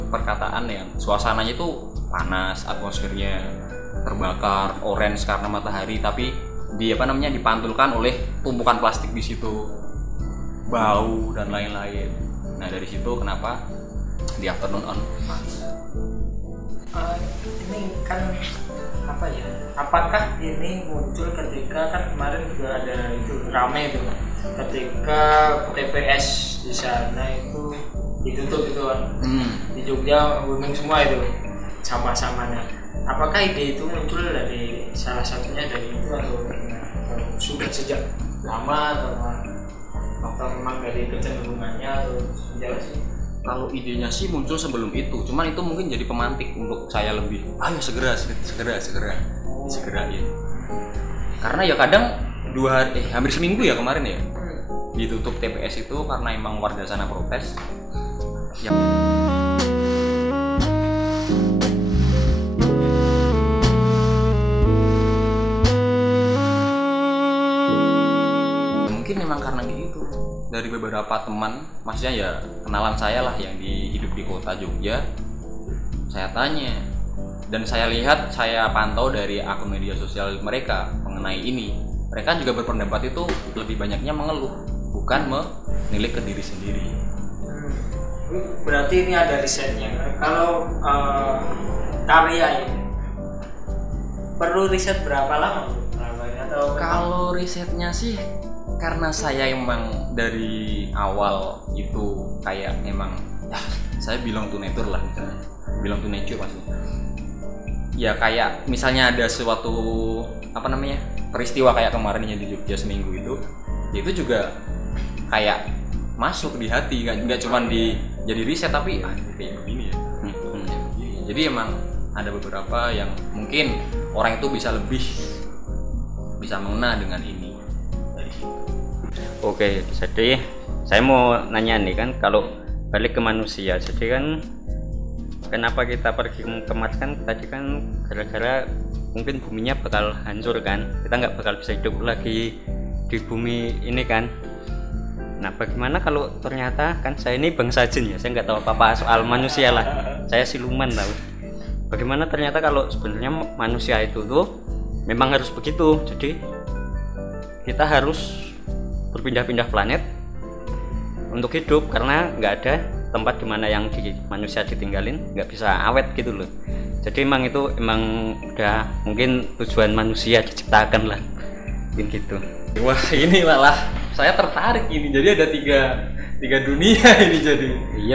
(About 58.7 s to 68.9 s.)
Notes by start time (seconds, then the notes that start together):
Already playing: D#2 D#3 F#3 A3 C#4 D#4 F#4
59.28 C#4
59.58 B3, brush sweep, snare, hi-hat pedal
60.31 C#4
60.58 G#1 C#4, brush sweep, snare
60.65 D#4
61.29 F#3 G#3 C4 D#4 F#4
61.61 G#4, brush sweep, snare, hi-hat pedal
61.93 C2
62.12 C5
62.27 D2
62.58 C#2 E3 A#3, brush sweep, snare
62.63 B3 C#4
62.69 G#4
63.32 A3
63.61 B1, brush sweep, snare, hi-hat pedal
64.32 G#3
64.62 G#1 A3 B3, brush sweep
64.66 E4
65.63 G#2 B3, brush sweep, snare, hi-hat pedal
66.36 C#4
67.68 E3 G#3 B3 C#4
67.72 G#4
68.71 G#3 B3 E4